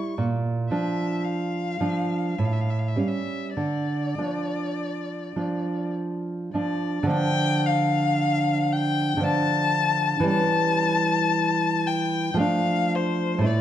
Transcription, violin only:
0.00 0.17 C#6 medium
0.70 1.26 E5 medium
1.25 2.40 F5 medium
2.38 2.47 E5 medium
2.45 2.54 F5 medium
2.53 2.63 E5 medium
2.61 2.72 F5 medium
2.70 2.80 E5 medium
2.79 2.90 F5 soft
2.88 3.01 E5 medium
2.99 3.09 F5 soft
3.07 3.54 E5 medium
3.55 5.90 D5 medium
6.54 7.08 D5 medium
7.11 7.67 G5 loud
7.65 8.74 F5 loud
8.72 9.26 G5 loud
9.24 10.28 A5 loud
10.29 11.88 A5 loud
11.87 12.40 G5 loud
12.41 12.97 F5 loud
12.95 13.47 C5 medium
13.46 13.60 D5 medium

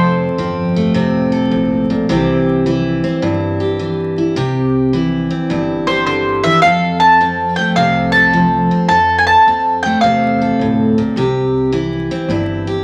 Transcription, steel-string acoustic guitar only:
0.00 1.51 F2 medium
0.00 0.39 C4 medium
0.00 1.31 A4 medium
0.38 2.07 F3 medium
0.38 0.95 C4 medium
0.76 2.07 A3 medium
0.94 1.89 C3 medium
0.94 2.10 C4 medium
1.32 2.06 A4 medium
1.51 1.89 A2 medium
1.90 2.09 A#2 medium
2.09 2.66 C3 medium
2.09 2.65 E3 medium
2.09 3.03 C4 medium
2.09 2.66 E4 medium
2.09 3.59 G4 medium
2.66 3.78 E3 medium
2.66 3.22 E4 medium
3.04 5.30 C4 medium
3.22 4.34 G2 medium
3.22 4.17 E4 soft
3.60 4.34 G4 medium
3.79 4.34 E3 medium
4.18 4.34 E4 soft
4.36 4.93 C3 medium
4.36 5.86 G4 medium
4.93 6.43 E3 medium
4.93 5.50 E4 soft
5.31 7.22 C4 medium
5.50 6.61 G2 medium
5.50 6.62 E4 medium
5.87 6.61 G4 medium
6.07 6.44 D3 medium
6.45 6.64 E3 medium
6.63 8.90 F2 medium
6.63 8.14 A4 medium
7.21 8.32 F3 medium
7.21 7.77 C4 medium
7.59 8.88 A3 medium
7.77 8.34 C3 medium
7.77 8.71 C4 medium
8.15 8.88 A4 medium
8.33 8.88 F3 medium
8.71 9.47 C4 soft
8.91 10.40 A4 medium
9.48 10.04 C4 medium
9.86 11.15 A3 medium
10.04 10.97 C3 medium
10.04 11.73 C4 medium
10.42 11.15 A4 medium
10.61 10.98 A2 medium
10.98 11.17 A#2 medium
11.17 11.73 C3 medium
11.17 12.66 G4 medium
11.72 12.83 E3 medium
11.72 12.29 E4 soft
12.11 12.83 C4 medium
12.30 12.83 G2 medium
12.30 12.83 E4 medium
12.67 12.83 G4 medium

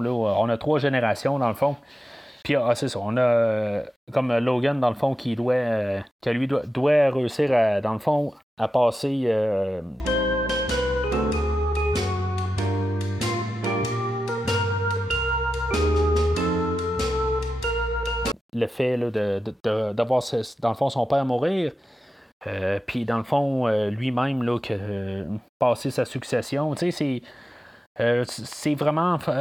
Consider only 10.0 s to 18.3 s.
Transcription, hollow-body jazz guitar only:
10.05 11.03 G3 soft
10.05 11.03 C4 medium
10.05 11.03 D#4 medium
11.11 11.30 D3 medium
11.11 11.30 A3 medium
11.11 11.30 C4 medium
11.11 11.30 F#4 medium
12.57 13.55 G3 soft
12.57 13.55 D4 soft
12.57 13.55 F4 soft
12.57 13.55 A#4 medium
13.63 13.81 G3 medium
13.63 13.82 D4 medium
13.63 13.82 F4 medium
13.63 13.82 A#4 medium
15.73 16.12 A#3 soft
15.73 16.12 D#4 soft
15.73 16.12 G4 medium
16.36 16.75 F3 medium
16.36 16.75 C4 medium
16.36 16.75 D#4 medium
16.36 16.75 A4 medium
18.25 18.32 B3 soft
18.25 18.32 D#4 soft
18.25 18.32 A#4 medium
18.25 18.32 C#5 medium

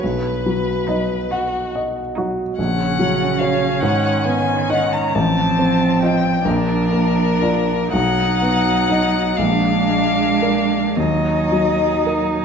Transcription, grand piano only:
0.04 2.54 B1 soft
0.46 1.14 F#3 soft
0.89 1.57 D#5 soft
1.32 2.00 F#5 soft
1.75 2.42 D#5 soft
2.18 2.58 F#4 soft
2.58 3.77 A#1 soft
2.99 3.64 F#3 soft
3.40 3.78 F#4 soft
3.40 3.78 C#5 soft
3.82 5.12 G#2 soft
4.25 4.98 B3 soft
4.70 5.11 D#4 soft
4.70 5.12 D#5 soft
5.15 6.42 A1 soft
5.59 6.28 C4 soft
6.03 6.42 F4 soft
6.03 6.42 D#5 soft
6.45 7.89 A#1 soft
6.93 7.73 A#3 soft
7.42 7.89 F4 soft
7.42 7.89 D5 soft
7.93 9.34 B1 soft
8.42 9.18 B3 soft
8.90 9.34 D#4 soft
8.90 9.34 D#5 soft
9.39 10.93 A#1 soft
9.89 10.74 G#3 soft
10.42 10.92 D4 soft
10.42 10.93 A#4 soft
10.97 12.45 D#2 soft
11.52 12.38 F#3 soft
12.06 12.45 A#4 soft

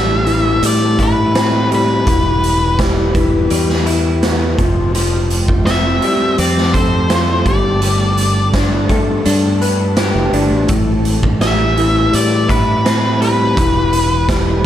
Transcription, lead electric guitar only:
0.00 0.65 E5 medium
0.66 1.02 D5 medium
1.03 1.69 B4 medium
1.75 2.77 B4 medium
5.66 6.34 E5 loud
6.39 6.72 D5 medium
6.74 7.46 C5 medium
7.47 8.50 D5 medium
11.41 12.16 E5 medium
12.15 12.49 D5 medium
12.50 13.21 B4 medium
13.22 14.25 B4 medium

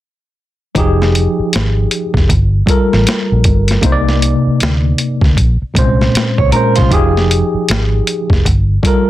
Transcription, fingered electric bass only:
0.76 1.26 F1 loud
1.39 muted fingered electric bass stroke soft
1.55 1.85 G#1 medium
2.15 2.27 F1 medium
2.30 2.61 G1 medium
2.93 3.04 A1 medium
3.32 3.43 A#1 medium
3.46 3.76 G1 medium
3.84 4.33 C2 medium
4.47 muted fingered electric bass stroke soft
4.62 4.92 D2 medium
5.22 5.34 D2 medium
5.38 5.56 A#1 medium
5.62 muted fingered electric bass stroke soft
5.76 6.07 C2 medium
6.15 muted fingered electric bass stroke soft
6.39 6.51 C#2 medium
6.79 6.90 C2 medium
6.92 7.41 F1 medium
7.54 muted fingered electric bass stroke soft
7.70 8.00 G#1 medium
8.31 8.42 F1 medium
8.46 8.77 G1 loud

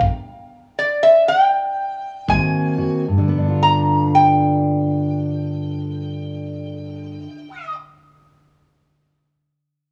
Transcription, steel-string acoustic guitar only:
0.00 0.63 G2 medium
2.28 3.02 G#2 medium
2.28 3.04 D#3 medium
2.28 3.05 A#3 medium
2.28 3.05 C4 medium
2.28 2.77 F#4 medium
2.78 3.04 F#4 medium
3.08 7.16 G2 medium
3.18 7.26 D3 medium
3.28 7.36 B3 medium
3.38 7.46 D4 medium
3.48 7.56 F4 medium

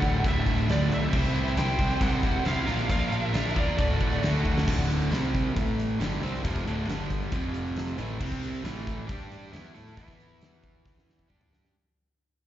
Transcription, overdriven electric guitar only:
0.00 0.22 D2 medium
0.00 0.25 D3 medium
0.00 0.25 G3 medium
0.04 0.23 A2 medium
0.23 0.66 D2 medium
0.23 0.46 A2 medium
0.23 0.44 D3 loud
0.23 0.43 G3 loud
0.44 0.67 A2 medium
0.44 0.68 D3 medium
0.44 0.69 G3 medium
0.67 1.10 D2 medium
0.67 1.10 A2 medium
0.67 1.11 D3 medium
0.67 1.10 G3 loud
1.10 1.56 C3 loud
1.10 1.56 G3 loud
1.10 1.35 C4 loud
1.10 1.34 E4 loud
1.10 1.34 G4 loud
1.10 1.32 C5 loud
1.34 1.54 C4 medium
1.34 1.55 E4 medium
1.34 1.56 G4 medium
1.34 1.57 C5 medium
1.55 1.80 C4 medium
1.55 1.79 E4 medium
1.55 1.78 G4 medium
1.55 1.77 C5 medium
1.78 2.01 C4 medium
1.78 2.01 E4 medium
1.78 2.02 G4 medium
1.78 2.02 C5 medium
2.00 2.45 C3 loud
2.00 2.45 G3 loud
2.00 2.24 C4 loud
2.00 2.24 E4 loud
2.00 2.22 G4 loud
2.00 2.21 C5 loud
2.22 2.43 C4 medium
2.22 2.44 E4 medium
2.22 2.45 G4 medium
2.22 2.46 C5 medium
2.44 2.65 C4 medium
2.44 2.66 E4 medium
2.44 2.66 G4 loud
2.44 2.65 C5 medium
2.66 2.88 A#2 medium
2.66 2.88 F3 medium
2.66 2.89 A#3 medium
2.66 2.90 D4 medium
2.66 2.90 F4 medium
2.66 2.91 A#4 medium
2.89 3.34 A#2 loud
2.89 3.34 F3 loud
2.89 3.13 A#3 medium
2.89 3.12 D4 loud
2.89 3.11 F4 loud
2.89 3.10 A#4 loud
3.11 3.31 A#3 medium
3.11 3.33 D4 medium
3.11 3.33 F4 medium
3.11 3.35 A#4 medium
3.32 3.56 A#3 medium
3.32 3.55 D4 medium
3.32 3.54 F4 medium
3.32 3.53 A#4 medium
3.54 3.77 A#3 medium
3.54 3.77 D4 medium
3.54 3.77 F4 medium
3.54 3.76 A#4 medium
3.77 4.22 D2 loud
3.77 4.21 A2 loud
3.77 4.02 D3 loud
3.77 4.01 A3 loud
3.77 3.99 F#4 loud
4.00 4.23 D3 medium
4.00 4.24 A3 medium
4.00 4.25 F#4 medium
4.23 4.65 A2 medium
4.23 4.66 D3 medium
4.23 4.67 A3 medium
4.23 4.67 F#4 medium
4.68 5.11 D2 loud
4.68 5.11 A2 loud
4.68 5.11 D3 loud
5.12 5.55 C3 medium
5.12 5.56 G3 medium
5.12 5.57 C4 medium
5.55 5.99 A2 loud
5.55 5.99 E3 medium
5.55 6.00 A3 loud
6.00 6.21 G2 loud
6.00 6.21 D3 loud
6.00 6.22 G3 loud
6.22 6.42 C3 medium
6.22 6.43 G3 medium
6.22 6.44 C4 loud
6.43 6.65 F2 loud
6.43 6.65 C3 loud
6.43 6.65 F3 loud
6.66 6.87 D2 medium
6.66 6.87 A2 loud
6.66 6.88 D3 loud
6.88 7.31 G2 medium
6.88 7.32 D3 loud
6.88 7.32 G3 loud
7.32 7.96 F2 loud
7.32 7.97 C3 loud
7.32 7.98 F3 loud
7.97 8.19 A2 medium
7.97 8.19 E3 loud
7.97 8.19 A3 loud
8.19 8.63 C3 medium
8.19 8.64 G3 loud
8.19 8.64 C4 loud
8.64 9.08 A2 medium
8.64 9.08 E3 loud
8.64 9.06 A3 loud
9.07 9.51 G3 loud
9.07 9.52 D4 loud
9.07 9.52 G4 loud
9.52 9.74 E3 medium
9.52 9.74 B3 loud
9.52 9.74 E4 loud
9.74 9.98 A3 medium
9.74 9.96 E4 medium
9.74 9.96 A4 medium
9.97 11.29 E3 loud
9.97 11.29 B3 medium
9.97 11.29 E4 loud
11.29 11.73 G3 loud
11.29 11.74 D4 loud
11.29 11.74 G4 loud

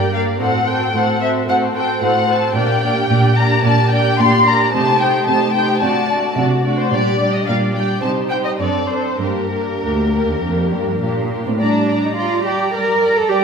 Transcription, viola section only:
0.00 0.12 A#3 soft
0.00 0.12 G4 soft
0.13 0.40 A#3 soft
0.13 0.40 G4 soft
0.39 0.65 C4 soft
0.39 0.65 F#4 soft
0.66 0.93 C4 soft
0.66 0.92 F#4 soft
0.94 1.19 C4 soft
0.94 1.19 F#4 soft
1.20 1.47 C4 soft
1.20 1.46 F#4 soft
1.47 1.74 C4 soft
1.47 1.74 F#4 soft
1.75 2.00 C4 soft
1.75 2.00 F#4 soft
2.01 2.28 C4 soft
2.01 2.27 F#4 soft
2.29 2.55 C4 soft
2.29 2.55 F#4 soft
2.56 2.83 A#3 soft
2.56 2.82 D4 soft
2.84 3.10 A#3 soft
2.84 3.09 D4 soft
3.11 3.36 A#3 soft
3.11 3.37 D4 soft
3.38 3.64 A#3 soft
3.38 3.64 D4 soft
3.65 3.91 A#3 soft
3.65 3.92 D4 soft
3.93 4.19 A#3 soft
3.93 4.19 D4 soft
4.20 4.46 A#3 soft
4.20 4.46 D4 soft
4.47 4.73 A#3 soft
4.47 4.73 D4 soft
4.75 5.01 A3 soft
4.75 5.01 D#4 soft
5.02 5.28 A3 soft
5.02 5.28 D#4 soft
5.29 5.54 A3 soft
5.29 5.54 D#4 soft
5.55 5.81 A3 soft
5.55 5.82 D#4 soft
5.82 6.09 A3 soft
5.82 6.09 D4 soft
6.10 6.37 A3 soft
6.10 6.37 D4 soft
6.38 6.64 A3 soft
6.38 6.64 D4 soft
6.65 6.91 A3 soft
6.65 6.91 D4 soft
6.92 7.19 G3 soft
6.92 7.19 D4 soft
7.20 7.46 G3 soft
7.20 7.46 D4 soft
7.47 7.74 G3 soft
7.47 7.74 D4 soft
7.75 8.01 G3 soft
7.75 8.02 D4 soft
8.03 8.30 G3 soft
8.03 8.30 D#4 soft
8.31 8.60 G3 soft
8.31 8.59 D#4 soft
8.60 8.88 C4 soft
8.60 8.88 D4 soft
8.89 9.19 C4 soft
8.89 9.19 D4 soft
9.20 9.50 A#3 soft
9.20 9.50 D4 soft
9.51 9.81 A#3 soft
9.51 9.80 D4 soft
9.82 10.11 A#3 soft
9.82 10.11 D4 soft
10.12 10.41 A#3 soft
10.12 10.41 D4 soft
10.42 10.70 A#3 soft
10.42 10.70 D4 soft
10.71 11.00 A#3 soft
10.71 11.00 D4 soft
11.01 11.30 A#3 soft
11.01 11.30 D4 soft
11.31 11.60 A#3 soft
11.31 11.61 D4 soft
11.61 12.11 G3 soft
12.18 12.68 G3 soft
12.75 13.24 G3 soft
13.30 13.43 G3 soft

